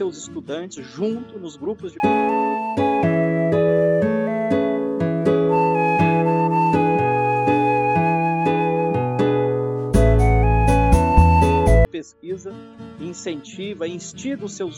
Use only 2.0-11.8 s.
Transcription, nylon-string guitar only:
\new Staff \with { instrumentName = "Nylon-string guitar" } { \time 4/4 \key a \major \tempo 4 = 122 << { <cis' gis' b'>4 r8 <cis' gis' b'>4. <gis' b'>4~ | <gis' b'>4 <cis' gis' b'>4. <cis' gis' b'>4. | <d' gis' b'>4. <d' gis' b'>4. <d' gis' b'>4~ | <d' gis' b'>8 r8 <d' gis' b'>4 r8 <d' gis' b'>4. |
<cis' gis' b'>4. <cis' b'>4. <cis' gis' b'>8 r8 | } \\ { a2 e2 | a2 e2 | e2 b,2 | e2 b,2 |
a2 e2 | } >> }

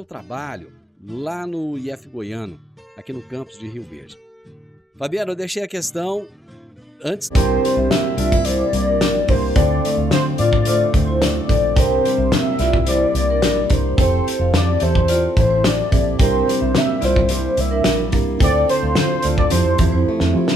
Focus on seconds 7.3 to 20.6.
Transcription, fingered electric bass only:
\new Staff \with { instrumentName = "Fingered electric bass" } { \clef bass \time 4/4 \key c \mixolydian \tempo 4 = 109 c,8 r16 c,16 c8 c,4 c,8 bes,,8 c,8 | d,8 r16 d,16 d8 a,4 d,4 bes,,8 | c,8 r16 c,16 c8 c,4 c,8 bes,,8 c,8 | f,,8 r16 f,,16 f,8 e,4 a,,4 bes,,8 |
c,8 r16 c,16 c8 c,4 c,8 bes,,8 c,8 | d,8 r16 d,16 d8 d,8 f,16 f,16 e,16 f,16 r16 f,16 f8 | }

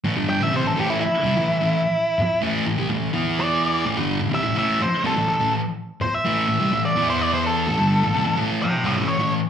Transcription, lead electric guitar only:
\new Staff \with { instrumentName = "Lead electric guitar" } { \time 4/4 \key e \dorian \tempo 4 = 126 r8 g''16 e''16 c''16 a'16 g'16 e'16 e'2~ | e'4 r2 d''4 | r4 e''8 e''8 c''8 a'8 a'8 r8 | r8 c''16 e''4. d''8 c''16 d''16 c''16 a'8~ |
a'4. r8 <e'' g''>8 <cis'' e''>8 cis''8 r8 | }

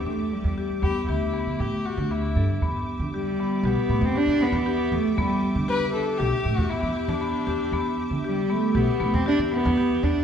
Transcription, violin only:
\new Staff \with { instrumentName = "Violin" } { \time 5/4 \key e \minor \tempo 4 = 117 r4. g'8 e'4 g'8 fis'8 e'4 | r1 r4 | r4 b'8 a'8 g'8. fis'16 e'8. d'4~ d'16~ | d'8. r1 r16 | }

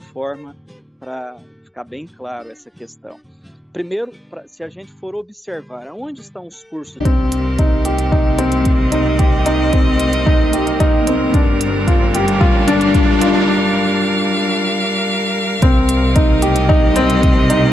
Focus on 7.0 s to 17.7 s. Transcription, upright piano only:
\new Staff \with { instrumentName = "Upright piano" } { \time 4/4 \key c \minor \tempo 4 = 112 c'8 r8 ees'8 g'8 ees'8 c'8 r8 ees'8 | g'8 ees'8 c'8 r8 ees'8 g'8 ees'8 c'8 | d'8 r8 f'8 g'8 f'8 d'8 r8 f'8 | r1 |
c'8 r8 ees'8 g'8 ees'8 c'8 r8 ees'8 | }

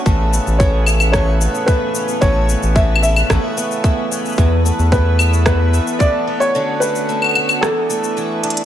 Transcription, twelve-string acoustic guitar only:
\new Staff \with { instrumentName = "Twelve-string acoustic guitar" } { \time 4/4 \key a \major \tempo 4 = 111 a,8 b8 e8 e'8 a,8 b8 e8 cis'8 | a,8 b8 e8 e'8 a,8 b8 e8 cis'8 | e,8 a8 e8 e'8 e,8 a8 e8 b8 | d8 a8 a8 fis'8 e,8 a8 e8 d'8 | }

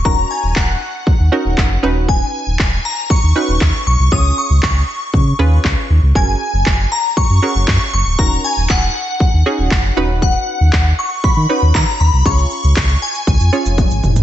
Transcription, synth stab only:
\new Staff \with { instrumentName = "Synth stab" } { \time 4/4 \key ces \lydian \tempo 4 = 118 <des' ees' ges' bes'>4. r4 <des' ees' ges' bes'>4 <cis' dis' fis' b'>8~ | <cis' dis' fis' b'>4 r4. <cis' dis' fis' b'>4 r8 | <des' f' aes' des''>4. r4 <des' f' aes' ces''>4 r8 | <des' ges' aes' bes'>4. r4 <des' ges' aes' bes'>4 r8 |
<des' ees' ges' bes'>4. r4 <des' ees' ges' aes'>4 <cis' dis' fis' b'>8~ | <cis' dis' fis' b'>4 r4. <cis' dis' fis' b'>4 r8 | <des' f' aes' des''>4. r4 <des' f' aes' des''>4 r8 | }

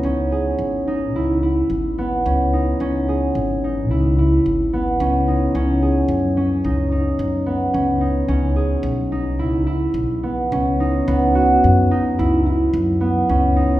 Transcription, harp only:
\new Staff \with { instrumentName = "Harp" } { \time 5/4 \key b \mixolydian \tempo 4 = 109 cis'8 gis'4 dis'8 e'8 e'4 b8 cis'8 dis'8 | cis'8 gis'4 dis'8 e'8 e'4 b8 cis'8 dis'8 | cis'8 gis'4 cis'8 dis'8 dis'4 b8 cis'8 dis'8 | cis'8 gis'4 dis'8 e'8 e'4 b8 cis'8 dis'8 |
b8 fis'4 dis'8 e'8 e'4 b8 cis'8 dis'8 | }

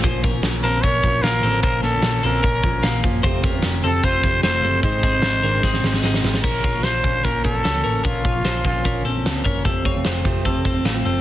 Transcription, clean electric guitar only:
\new Staff \with { instrumentName = "Clean electric guitar" } { \time 4/4 \key bes \minor \tempo 4 = 150 <f' c''>8 <des' bes'>4 <c' a'>8 <des' bes'>4 <bes f'>8 <c' a'>8 | <f' c''>8 <bes des'>4 <c' a'>8 <des' bes'>4 <bes f'>4 | <f' c''>8 <des' bes'>4 <c' a'>8 <f' c''>4 <a f'>8 <c' a'>8 | <ees' c''>8 <c' aes'>4 <d' bes'>8 <c' aes'>4 <c' aes'>4 |
<des' bes'>8 <f' des''>8 <f' c''>4 <des' bes'>8 <des' bes'>8 <des' a'>8 <des' bes'>8 | <des' bes'>8 <f' des''>8 <f' c''>4 <des' bes'>8 <c' a'>4 <des' bes'>8 | <c' a'>8 <f' des''>8 <f' c''>4 <c' a'>8 <c' a'>8 <a f'>8 <c' a'>8 | }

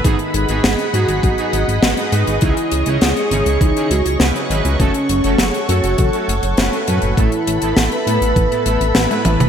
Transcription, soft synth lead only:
\new Staff \with { instrumentName = "Soft synth lead" } { \time 4/4 \key cis \minor \tempo 4 = 101 dis'4 gis'8 fis'8 fis'4 r4 | e'4 gis'4 dis'8 fis'4 r8 | cis'4 gis'8 fis'8 fis'4 r4 | e'4 a'8 b'4. r4 | }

